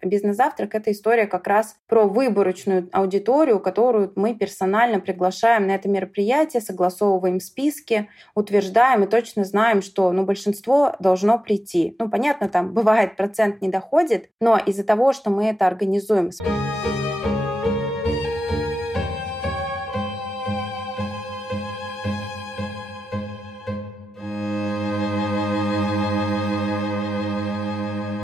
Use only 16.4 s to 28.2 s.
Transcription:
<<
  \new Staff \with { instrumentName = "Violin" } { \time 4/4 \key aes \major \tempo 4 = 59 ees''4 des''4 bes''16 aes''8. g''4 | g''4 aes''2~ aes''8 r8 | aes''1 | }
  \new Staff \with { instrumentName = "Violin" } { \time 4/4 \key aes \major bes'8 bes'8 bes'8 bes'8 bes'8 bes'8 des''8 des''8 | c''8 c''8 c''8 c''8 c''8 c''8 c''8 c''8 | c''1 | }
  \new Staff \with { instrumentName = "Viola" } { \time 4/4 \key aes \major aes'8 g'8 aes'8 bes'8 bes'4 c''8 des''8 | c''2.~ c''8 r8 | ees'1 | }
  \new Staff \with { instrumentName = "Cello" } { \clef bass \time 4/4 \key aes \major des,8 des,8 des,8 des,8 d,8 d,8 ees,8 ees,8 | aes,8 aes,8 aes,8 aes,8 aes,8 aes,8 aes,8 aes,8 | aes,1 | }
>>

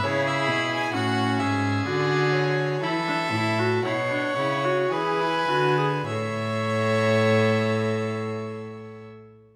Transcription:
<<
  \new Staff \with { instrumentName = "Violin" } { \time 3/4 \key a \major \tempo 4 = 56 cis''16 e''8 gis''16 fis''8 e''8 d''8 cis''8 | e''4 fis''4 gis''4 | e''2. | }
  \new Staff \with { instrumentName = "Violin" } { \time 3/4 \key a \major gis'4 fis'8 gis'4. | a'4 cis''4 b'4 | cis''2. | }
  \new Staff \with { instrumentName = "Viola" } { \time 3/4 \key a \major e'4 cis'4 fis'4 | e'16 d'16 e'16 fis'16 e'16 d'16 e'16 fis'16 gis'16 e'16 fis'16 gis'16 | a'2. | }
  \new Staff \with { instrumentName = "Cello" } { \clef bass \time 3/4 \key a \major cis8 b,8 a,8 gis,8 d4 | e8 a,8 b,8 cis8 e8 d8 | a,2. | }
>>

